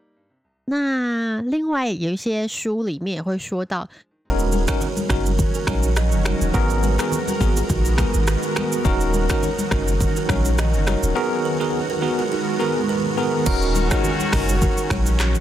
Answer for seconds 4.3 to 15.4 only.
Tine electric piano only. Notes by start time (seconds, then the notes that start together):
Already playing: C#4 D#4 F#4 A#4
4.67 C#4 D#4 F#4 A#4
5.09 C#4 D#4 F#4 A#4
5.67 C#4 D#4 F#4 A#4
6.25 C#4 D#4 F#4 A#4
6.54 B3 F#4 G#4 A#4
6.99 B3 F#4 G#4 A#4
7.40 B3 F#4 G#4 A#4
7.98 B3 F#4 G#4 A#4
8.56 B3 F#4 G#4 A#4
8.85 C#4 D#4 F#4 A#4
9.29 C#4 D#4 F#4 A#4
9.71 C#4 D#4 F#4 A#4
10.29 C#4 D#4 F#4 A#4
10.86 C#4 D#4 F#4 A#4
11.15 B3 F#4 G#4 A#4
11.60 B3 F#4 G#4 A#4
12.02 B3 F#4 G#4 A#4
12.59 B3 F#4 G#4 A#4
13.17 B3 F#4 G#4 A#4
13.46 C#4 D#4 F#4 A#4
13.91 C#4 D#4 F#4 A#4
14.33 C#4 D#4 F#4 A#4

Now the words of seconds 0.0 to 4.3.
那另外有一些书里面也会说到，